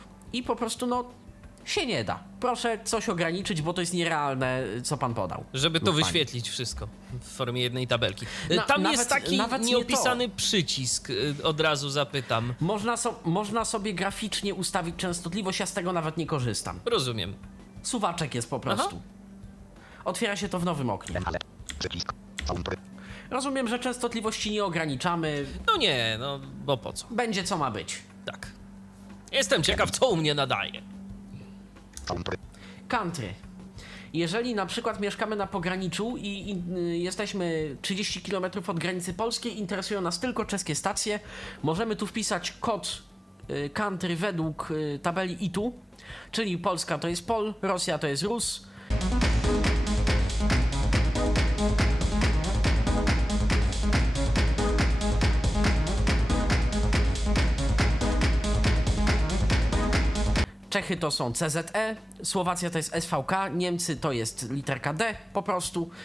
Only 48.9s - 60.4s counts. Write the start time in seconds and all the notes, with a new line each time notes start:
48.90 G#2, closed hi-hat
49.01 G#1 F#3, open hi-hat, ride
49.12 G#1 B3, closed hi-hat
49.22 G#2, kick, clap, closed hi-hat, ride, crash
49.33 A2, closed hi-hat
49.44 G#1 G#3 B3 D#4, kick, open hi-hat, ride
49.55 G#1 G#3, closed hi-hat
49.65 B2, kick, clap, closed hi-hat, ride
49.76 closed hi-hat
49.87 G#1 G#3, open hi-hat, ride
49.97 G#1 G#2, closed hi-hat
50.08 G#2, kick, clap, closed hi-hat, ride
50.19 F#2, open hi-hat
50.30 G#1, open hi-hat, ride
50.40 G#1 G#3, closed hi-hat
50.51 B2, kick, clap, closed hi-hat, ride
50.56 closed hi-hat
50.62 G#1, closed hi-hat
50.72 G#1 C#3, open hi-hat, ride
50.83 G#1 G#2, closed hi-hat
50.94 G#2, kick, clap, closed hi-hat, ride
51.05 D#3, closed hi-hat
51.15 G#1 G#2 G#3 B3 D#4, open hi-hat, ride
51.26 G#1, closed hi-hat
51.37 C#3, kick, clap, closed hi-hat, ride
51.48 closed hi-hat
51.58 G#1 G#3, open hi-hat, ride
51.69 G#1 G#2, closed hi-hat
51.80 G#2, kick, clap, closed hi-hat, ride
51.90 D#3, closed hi-hat
52.01 G#1 G#2, kick, open hi-hat, ride
52.12 G#1 G#3, open hi-hat
52.22 G#3, kick, clap, closed hi-hat, ride
52.28 closed hi-hat
52.33 D#3, closed hi-hat
52.44 G#1 G#3, open hi-hat, ride
52.55 G#1 G#2, closed hi-hat
52.65 G#2, kick, clap, closed hi-hat, ride
52.76 A2, closed hi-hat
52.87 G#1 G#3 B3 D#4, kick, open hi-hat, ride
52.97 G#1 G#3, closed hi-hat
53.08 B2, kick, clap, closed hi-hat
53.19 closed hi-hat
53.30 G#1 G#3, open hi-hat, ride
53.40 G#1 G#2, closed hi-hat
53.51 G#2, kick, clap, closed hi-hat, ride
53.62 F#2, open hi-hat
53.72 G#1, open hi-hat, ride
53.83 G#1 G#3, closed hi-hat
53.94 B2, kick, clap, closed hi-hat, ride
53.99 closed hi-hat
54.05 G#1, closed hi-hat
54.15 G#1 C#3, open hi-hat, ride
54.26 G#1 G#2, closed hi-hat
54.37 G#2, kick, clap, closed hi-hat, ride
54.48 D#3, closed hi-hat
54.58 G#1 G#2 G#3 B3 D#4, open hi-hat, ride
54.69 G#1, closed hi-hat
54.80 C#3, kick, clap, closed hi-hat, ride
54.90 closed hi-hat
55.01 G#1 G#3, open hi-hat, ride
55.12 G#1 G#2, closed hi-hat
55.22 G#2, kick, clap, closed hi-hat, ride
55.33 D#3, closed hi-hat
55.44 G#1 G#2, kick, open hi-hat, ride
55.55 G#1 G#3, open hi-hat
55.65 kick, clap, closed hi-hat, ride
55.71 closed hi-hat
55.76 D#3, closed hi-hat
55.87 G#1 G#3, open hi-hat, ride
55.97 G#1 G#2, closed hi-hat
56.08 G#2, kick, clap, closed hi-hat, ride
56.19 A2, closed hi-hat
56.30 G#1 G#3 B3 D#4, kick, open hi-hat, ride
56.40 G#1 G#3, closed hi-hat
56.51 B2, kick, clap, closed hi-hat, ride
56.62 closed hi-hat
56.72 G#1 G#3, open hi-hat, ride
56.83 G#1 G#2, closed hi-hat
56.94 G#2, kick, clap, closed hi-hat, ride
57.05 F#2, open hi-hat
57.15 G#1, open hi-hat, ride
57.26 G#1 G#3, closed hi-hat
57.37 B2, kick, clap, closed hi-hat, ride
57.42 closed hi-hat
57.47 G#1, closed hi-hat
57.58 G#1 C#3, open hi-hat, ride
57.69 G#1 G#2, closed hi-hat
57.80 G#2, kick, clap, closed hi-hat, ride
57.90 D#3, closed hi-hat
58.01 G#1 G#2 G#3 B3 D#4, open hi-hat, ride
58.12 G#1, closed hi-hat
58.22 C#3, kick, clap, closed hi-hat, ride
58.33 closed hi-hat
58.44 G#1 G#3, open hi-hat, ride
58.55 G#1 G#2, closed hi-hat
58.65 G#2, kick, clap, closed hi-hat
58.76 D#3, closed hi-hat
58.87 G#1 G#2, kick, open hi-hat, ride
58.97 G#1 G#3, open hi-hat
59.08 G#3, kick, clap, closed hi-hat, ride
59.14 closed hi-hat
59.19 D#3, closed hi-hat
59.30 G#1 G#3, open hi-hat, ride
59.40 G#1 G#2, closed hi-hat
59.51 G#2, kick, clap, closed hi-hat, ride
59.62 A2, closed hi-hat
59.72 G#1 G#3 B3 D#4, kick, open hi-hat, ride
59.83 G#1 G#3, closed hi-hat
59.94 B2, kick, clap, closed hi-hat, ride
60.05 closed hi-hat
60.15 G#1 G#3, open hi-hat, ride
60.26 G#1 G#2, closed hi-hat
60.37 G#2, kick, clap, closed hi-hat, ride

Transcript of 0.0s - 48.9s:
i po prostu no się nie da. Proszę coś ograniczyć, bo to jest nierealne, co pan podał. Żeby to Lub pani. wyświetlić wszystko w formie jednej tabelki. Na- Tam nawet- jest taki nawet nie nieopisany przycisk, y, od razu zapytam. Można, so, można sobie graficznie ustawić częstotliwość, ja z tego nawet nie korzystam. Rozumiem. Suwaczek jest po prostu. Otwiera się to w nowym oknie. Ale. Przycisk. Soundtry. Rozumiem, że częstotliwości nie ograniczamy. No nie, no bo po co? Będzie co ma być. Tak. Jestem ciekaw, co u mnie nadaje. Soundtry. Country. Jeżeli na przykład mieszkamy na pograniczu i, i y, jesteśmy 30 km od granicy polskiej, interesują nas tylko czeskie stacje, możemy tu wpisać kod y, country według y, tabeli ITU, czyli Polska to jest POL, Rosja to jest RUS,